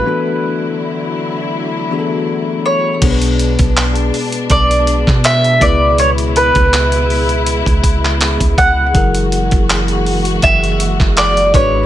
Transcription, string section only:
Already playing: A3
0.06 D3 F#3 E4
3.02 B2 G#3 B3 D4
5.62 E4
8.95 E3 A#3 F#4
11.54 D3 B3 E4

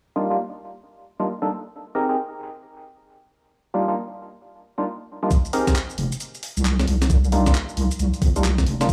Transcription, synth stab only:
0.16 G3 A#3 D4 D#4 F4
0.30 G3 A#3 D4 D#4 F4
1.20 G3 A#3 D4 D#4 F4
1.42 G3 A#3 D4 D#4 A4
1.95 C4 D#4 G4 G#4 A#4
2.09 C4 D#4 G4 G#4 A#4
3.74 G3 A#3 D4 D#4 F4
3.88 G3 A#3 D4 D#4 F4
4.78 G3 A#3 D4 D#4 F4
5.23 G3 A#3 D4 D#4 F4
5.53 C4 D#4 G4 G#4 A#4
5.67 C4 D#4 G4 G#4 A#4
7.32 G3 A#3 D4 D#4 F4
7.47 G3 A#3 D4 D#4 F4
8.36 G3 A#3 D4 D#4 F4
8.81 G3 A#3 D4 D#4 F4

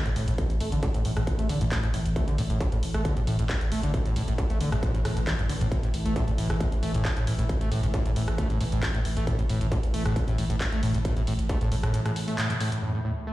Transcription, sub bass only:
0.16 A1
0.28 A1
0.60 A1
0.72 A1
1.05 A1
1.17 A1
1.49 A1
1.61 A1
1.94 A1
2.05 A1
2.38 A1
2.50 A1
2.83 A1
2.94 A1
3.27 A1
3.39 A1
3.72 A1
3.83 A1
4.16 A1
4.28 A1
4.61 A1
4.72 A1
5.05 A1
5.17 A1
5.49 A1
5.61 A1
5.94 A1
6.06 A1
6.38 A1
6.50 A1
6.83 A1
6.94 A1
7.27 A1
7.39 A1
7.72 A1
7.83 A1
8.16 A1
8.28 A1
8.61 A1
8.72 A1
9.05 A1
9.17 A1
9.49 A1
9.61 A1
9.94 A1
10.05 A1
10.38 A1
10.50 A1
10.83 A1
10.94 A1
11.27 A1
11.39 A1
11.72 A1
11.83 A1

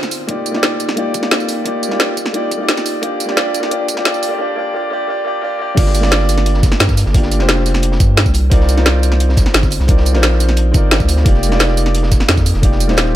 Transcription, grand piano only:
Already playing: C4 D#4 F4 A#4 C5 D5
0.27 A#3 D#4 F4 G4 D5
0.51 A#3 D#4 F4
0.56 G4 D5
0.96 A#3 D#4 F4 G4 D5
1.20 A#3 D#4 F4
1.24 G4 D5
1.64 A#3 D#4 F4 G4 D5
1.88 A#3 D#4 F4
1.93 G4 D5
2.33 A#3 D#4 F4 G4 D5
2.57 A#3 D#4 F4
2.62 G4 D5
3.01 A#3 D4 F4 G4 D5
3.26 A#3 D4 F4
3.30 G4 D5
3.35 A#3 D4 F4 G4 D5
3.60 A#3 D4 F4
3.64 G4 D5
3.70 A#3 D4 F4 G4 D5
3.94 A#3 D4 F4
3.99 G4 D5
4.04 A#3 D4 F4 G4 D5
4.28 A#3 D4 F4
4.33 G4 D5
4.38 A#3 D4 F4 G4 D5
4.56 A#3 D4 F4 G4 D5
4.73 A#3 D4 F4 G4 D5
4.90 A#3 D4 F4 G4 D5
5.07 A#3 D4 F4 G4 D5
5.24 A#3 D4 F4 G4 D5
5.41 A#3 D4 F4 G4 D5
5.59 A#3 D4 F4 G4 D5
5.76 A#3 D4 F4 G4 D5
6.00 A#3 D4 F4
6.05 G4 D5
7.13 A#3 D4 F4 G4 D5
7.39 A#3 D4 F4 G4 C5
8.50 C4 D#4 F4 A#4 D5
8.74 C4 D#4 F4
8.79 A#4 D5
9.87 C4 D#4 F4 A#4 D5
10.13 C4 D#4 F4 A#4 C5
10.72 C4 D#4 F4
10.76 A#4 D5
11.24 A#3 D#4 F4 G4 D5
11.49 A#3 D#4 F4
11.53 G4 D5
12.62 A#3 D#4 F4 G4 D5
12.88 A#3 D#4 F4 G4 C5

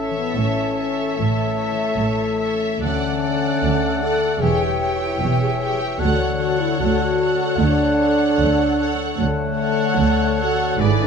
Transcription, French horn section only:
Already playing: C#4
0.17 B3
0.38 C#4
1.17 A3
2.84 C#4
4.03 A4
4.39 G#4
4.62 G4
5.00 E4
5.21 G4
5.41 G#4
5.81 G4
6.00 F#4
6.60 E4
6.79 F#4
7.62 D4
9.22 A3
10.43 F#4
10.82 E4
11.03 D4

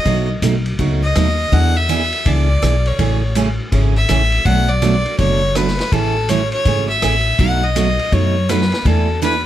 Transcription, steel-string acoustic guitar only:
0.06 B2 F#3 A3 D#4 F#4
0.42 B2 F#3 A3 D#4 F#4
0.79 B2 F#3 A3 D#4 F#4
1.16 B2 F#3 A3 D#4 F#4
1.52 E3 B3 D4 G#4
1.89 E3 B3 D4 G#4
2.25 E3 B3 D4 G#4
2.62 E3 B3 D4 G#4
2.99 C#3 E3 A3 C#4 G#4
3.35 C#3 E3 A3 C#4 G#4
3.72 C#3 E3 A3 C#4 G#4
4.09 C#3 E3 A3 C#4 G#4
4.45 B2 F#3 A3 D4 F#4
4.82 B2 F#3 A3 D4 F#4
5.18 B2 F#3 A3 D4 F#4
5.55 B2 F#3 A3 D4 F#4
5.92 C#3 E3 A3 C#4 G#4
6.29 C#3 E3 A3 C#4 G#4
6.65 C#3 E3 A3 C#4 G#4
7.02 C#3 E3 A3 C#4 G#4
7.39 B2 F#3 A3 D#4 F#4
7.76 B2 F#3 A3 D#4 F#4
8.12 B2 F#3 A3 D#4 F#4
8.49 B2 F#3 A3 D#4 F#4
8.85 E3 A3 D4 E4 A4
9.22 E3 A3 D4 E4 A4

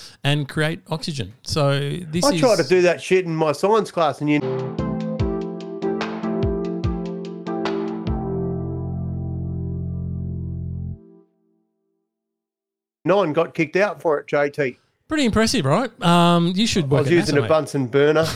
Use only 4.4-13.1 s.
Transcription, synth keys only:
Already playing: E3 A3 C4 G4
4.78 E3 A3 C4 C5
5.18 F3 A3 E4 G4
5.81 F3 A3 E4 G4
6.22 F3 A3 E4 G4
6.83 F3 A3 E4 G4
7.46 F3 A3 E4 G4
8.05 F3 A3 E4
8.09 G4

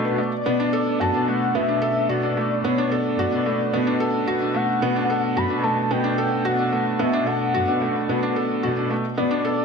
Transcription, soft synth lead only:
0.18 D5
1.00 A5
1.27 F#5
1.55 E5
2.09 D5
2.64 C#5
2.91 D5
4.56 F#5
5.37 B5
5.63 A5
5.91 G5
6.46 F#5
7.00 E5
7.27 F#5
9.17 D5

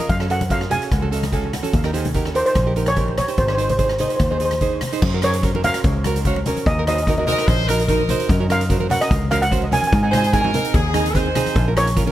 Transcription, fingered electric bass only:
0.09 F#2
0.92 C#2
1.74 D#2
2.56 A#1
3.38 G#1
4.20 D#2
5.02 F#2
5.84 C#2
6.67 D#2
7.48 A#1
8.30 F#2
9.11 C#2
9.93 G#2
10.74 D#2
11.56 A#1

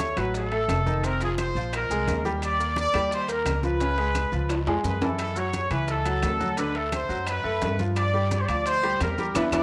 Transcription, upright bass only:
Already playing: D2
0.17 A1
0.68 F1
1.55 A#1
1.90 C2
2.07 D#2
2.94 D#2
3.45 C#2
4.32 C#2
4.66 F2
4.83 F#2
5.70 C#2
6.22 D2
7.09 F#2
7.43 F#2
7.61 G2
8.48 D2
9.00 E2
9.35 E2
9.52 E2

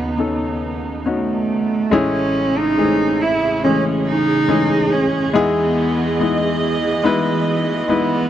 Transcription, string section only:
Already playing: D#2 C#3 B3 D#4
1.92 C#3 C#4 G#4
5.34 E3 D#5

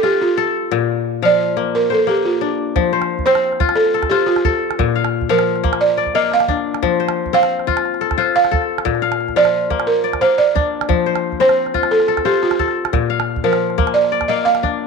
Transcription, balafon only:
0.04 G4
0.21 F4
1.25 D5
1.75 A#4
1.92 A4
2.09 G4
2.25 F4
3.26 C5
3.75 A4
4.10 G4
4.26 F4
5.30 A#4
5.81 D5
6.15 D#5
6.34 F5
7.34 F5
8.36 F5
9.37 D5
9.87 A#4
10.21 C5
10.38 D5
11.41 C5
11.91 A4
12.25 G4
12.43 F4
13.44 A#4
13.94 D5
14.28 D#5
14.45 F5

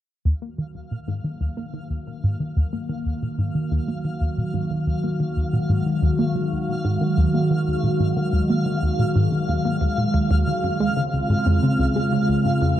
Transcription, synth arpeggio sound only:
0.25 D#2
0.42 A#3
0.58 D#3
0.75 D#2
0.91 A#2
1.08 G#2
1.24 D#3
1.41 D#2
1.57 A#3
1.74 D#3
1.90 D#2
2.07 A#2
2.24 G#2
2.40 D#3
2.57 D#2
2.73 A#3
2.89 D#3
3.06 D#2
3.22 A#2
3.38 G#2
3.55 D#3
3.71 D#2
3.88 A#3
4.04 D#3
4.21 D#2
4.38 A#2
4.54 G#2
4.71 D#3
4.87 D#2
5.04 A#3
5.20 D#3
5.37 D#2
5.53 A#2
5.69 G#2
5.86 D#3
6.02 D#2
6.19 A#3
6.35 D#3
6.52 D#2
6.68 A#2
6.85 G#2
7.01 D#3
7.18 D#2
7.34 A#3
7.51 D#3
7.67 D#2
7.84 A#2
8.00 G#2
8.17 D#3
8.33 D#2
8.50 A#3
8.66 D#3
8.83 D#2
8.99 A#2
9.16 G#2
9.32 D#3
9.49 D#2
9.65 A#3
9.81 D#2
9.98 A#2
10.14 D#2
10.31 D#2
10.48 D#3
10.64 F#2
10.81 G#3
10.97 C#3
11.14 C#2
11.30 G#2
11.47 F2
11.63 C#3
11.80 C#2
11.96 G#3
12.13 C#3
12.29 C#2
12.46 G#2
12.62 F2

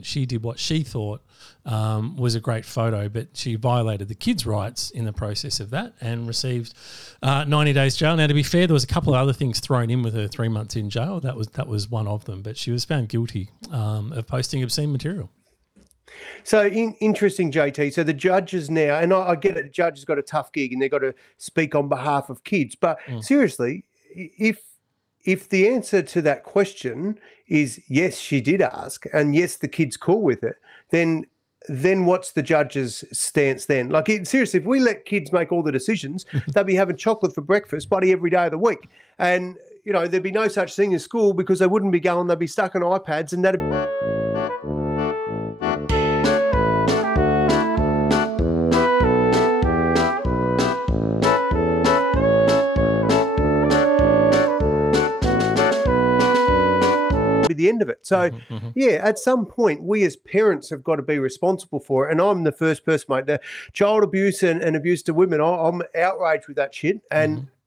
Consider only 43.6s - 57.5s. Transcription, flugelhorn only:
Already playing: A4
43.72 C#5
44.48 B4
44.63 A4
45.90 A4
46.25 C#5
46.52 B4
46.88 A4
47.03 G4
47.17 F#4
47.48 E4
47.77 A4
48.75 B4
49.04 A4
49.64 G4
50.19 C#5
50.25 B4
51.24 B4
51.54 A4
51.86 B4
52.15 C#5
52.77 C#5
53.03 B4
53.11 A4
53.64 D5
53.71 C#5
54.48 B4
54.60 A4
55.24 F#4
55.57 C#5
55.87 B4
57.13 A4

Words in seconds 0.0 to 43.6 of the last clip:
She did what she thought um, was a great photo, but she violated the kids' rights in the process of that and received uh, 90 days jail. Now, to be fair, there was a couple of other things thrown in with her three months in jail. That was that was one of them, but she was found guilty um, of posting obscene material. So in, interesting, JT. So the judges now, and I, I get it. The judge has got a tough gig, and they've got to speak on behalf of kids. But seriously, if if the answer to that question is yes, she did ask, and yes, the kid's cool with it, then then what's the judge's stance then? Like it, seriously, if we let kids make all the decisions, they'll be having chocolate for breakfast, buddy, every day of the week, and you know there'd be no such thing as school because they wouldn't be going; they'd be stuck on iPads, and that'd